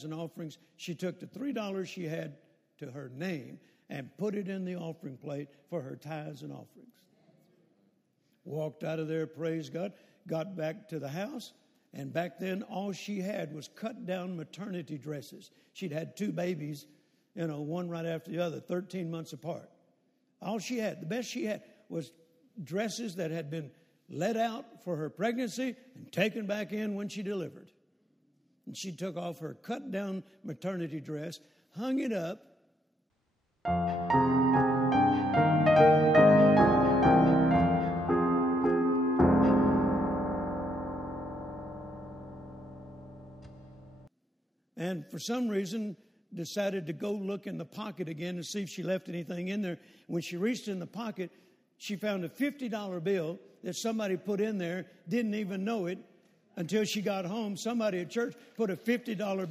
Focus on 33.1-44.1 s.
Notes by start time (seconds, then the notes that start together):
33.65 F2 F5
34.10 C3 C4 G#4 A#5
34.53 C3 C4 G#4 G#5
34.92 G2 G5
35.34 D#3 A#3 A#4 F5
35.66 D#5
35.76 D#3 A#3 A#4 G5
36.15 G#2 D#3 C4 G#4 D#5
36.57 C2 F3 C4 G#4 G#5
37.03 C2 E3 C4 A#4 G5
37.51 F2 F5
38.09 F3 C4 G#4
38.64 F3 C4 G#4
39.19 F1 C2 F3 G#3 C4 F4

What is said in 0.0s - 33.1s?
and offerings, she took the $3 she had to her name and put it in the offering plate for her tithes and offerings. Walked out of there, praise God, got back to the house, and back then all she had was cut down maternity dresses. She'd had two babies you know, one right after the other, 13 months apart. All she had, the best she had, was dresses that had been let out for her pregnancy and taken back in when she delivered. And she took off her cut down maternity dress, hung it up,